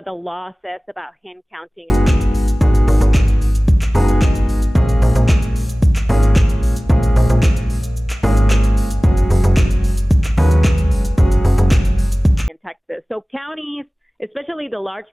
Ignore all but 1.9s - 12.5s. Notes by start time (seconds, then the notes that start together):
Already playing: F#1 G#3 B3 D#4 F#4 G#4
1.94 closed hi-hat, shaker
2.07 kick, snare, clap, shaker
2.21 closed hi-hat, shaker
2.34 G#1, open hi-hat, shaker
2.48 closed hi-hat, shaker
2.61 G#1 G#3 B3 D#4 F#4 G#4, kick, shaker
2.75 closed hi-hat, shaker
2.88 G#1, open hi-hat, shaker
3.01 G#1, closed hi-hat, shaker
3.15 kick, snare, clap, shaker
3.28 closed hi-hat, shaker
3.41 open hi-hat, shaker
3.55 closed hi-hat, shaker
3.68 kick, shaker
3.82 clap, closed hi-hat, shaker
3.95 F#1 G#3 B3 D#4 F#4 G#4 A#5, open hi-hat, shaker
4.08 G#5, closed hi-hat, shaker
4.22 D#5, kick, snare, clap, shaker
4.35 closed hi-hat, shaker
4.48 G#1, open hi-hat, shaker
4.62 closed hi-hat, shaker
4.75 A#1 G#3 A#3 C#4 F4 G#4, kick, shaker
4.89 closed hi-hat, shaker
5.02 A#1, open hi-hat, shaker
5.15 A#1, closed hi-hat, shaker
5.29 kick, snare, clap, shaker
5.42 closed hi-hat, shaker
5.56 open hi-hat, shaker
5.69 closed hi-hat, shaker
5.82 kick, shaker
5.96 clap, closed hi-hat, shaker
6.09 G#1 G#3 A#3 C#4 F4 G#4, open hi-hat, shaker
6.23 closed hi-hat, shaker
6.36 kick, snare, clap, shaker
6.49 closed hi-hat, shaker
6.63 A#1, open hi-hat, shaker
6.76 closed hi-hat, shaker
6.89 A#1 G#3 A#3 C#4 F4 G#4, kick, shaker
7.03 closed hi-hat, shaker
7.16 A#1, open hi-hat, shaker
7.30 A#1, closed hi-hat, shaker
7.43 kick, snare, clap, shaker
7.56 closed hi-hat, shaker
7.70 open hi-hat, shaker
7.83 closed hi-hat, shaker
7.97 shaker
8.10 clap, closed hi-hat, shaker
8.23 G#1 G#3 A#3 C#4 F4 G#4, open hi-hat, shaker
8.37 closed hi-hat, shaker
8.50 snare, clap, shaker
8.64 closed hi-hat, shaker
8.77 G1, open hi-hat, shaker
8.90 closed hi-hat, shaker
9.04 F#1 F#3 G#3 C#4 F#4 G#4, kick, shaker
9.17 closed hi-hat, shaker
9.30 F#1, open hi-hat, shaker
9.44 F#1, closed hi-hat, shaker
9.57 kick, snare, clap, shaker
9.71 closed hi-hat, shaker
9.84 open hi-hat, shaker
9.97 closed hi-hat, shaker
10.11 kick, shaker
10.24 clap, closed hi-hat, shaker
10.37 D#2 F#3 G#3 C#4 F#4 B4, open hi-hat, shaker
10.51 closed hi-hat, shaker
10.64 kick, snare, clap, shaker
10.78 closed hi-hat, shaker
10.91 F#1, open hi-hat, shaker
11.05 closed hi-hat, shaker
11.18 F#1 F#3 G#3 C#4 F#4 G#4, kick, shaker
11.31 closed hi-hat, shaker
11.45 F#1, open hi-hat, shaker
11.58 F#1, closed hi-hat, shaker
11.71 kick, snare, clap, shaker
11.85 closed hi-hat, shaker
11.98 open hi-hat, shaker
12.12 closed hi-hat, shaker
12.25 kick, shaker
12.38 clap, closed hi-hat, shaker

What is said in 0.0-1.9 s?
the law says about hand counting